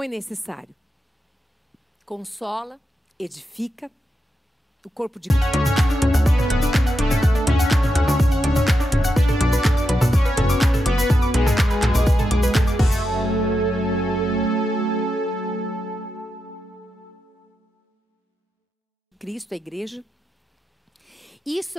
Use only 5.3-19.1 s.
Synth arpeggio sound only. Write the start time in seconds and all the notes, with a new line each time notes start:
5.42 F#5 F#6
5.54 D4 D5
5.66 C#4 C#5
5.78 F#5 F#6
5.90 D4 D5
6.02 C#4 C#5
6.14 F#5 F#6
6.26 D4 D5
6.38 C#4 C#5
6.50 F#5 F#6
6.63 D4 D5
6.74 C#4 C#5
6.87 F#5 F#6
6.99 D4 D5
7.11 C#4 C#5
7.23 F#5 F#6
7.35 D4 D5
7.47 C#4 C#5
7.59 F#5 F#6
7.71 D4 D5
7.83 C#4 C#5
7.95 F#5 F#6
8.08 D4 D5
8.20 C#4 C#5
8.32 F#5 F#6
8.44 D4 D5
8.56 C#4 C#5
8.68 F#5 F#6
8.80 D4 D5
8.92 C#4 C#5
9.04 F#5 F#6
9.16 B4 B5
9.29 A4 A5
9.41 D6
9.53 B4 B5
9.65 A4 A5
9.77 D6
9.89 B4 B5
10.01 A4 A5
10.13 D6
10.25 B4 B5
10.37 A4 A5
10.50 D6
10.62 B4 B5
10.74 A4 A5
10.86 D6
10.98 B4 B5
11.10 A4 A5
11.22 D6
11.34 B4 B5
11.46 A4 A5
11.58 D6
11.71 B4 B5
11.83 A4 A5
11.95 D6
12.07 B4 B5
12.19 A4 A5
12.31 D6
12.43 B4 B5
12.55 A4 A5
12.67 D6
12.79 F#4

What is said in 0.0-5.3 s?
e necessário. Consola, edifica o corpo de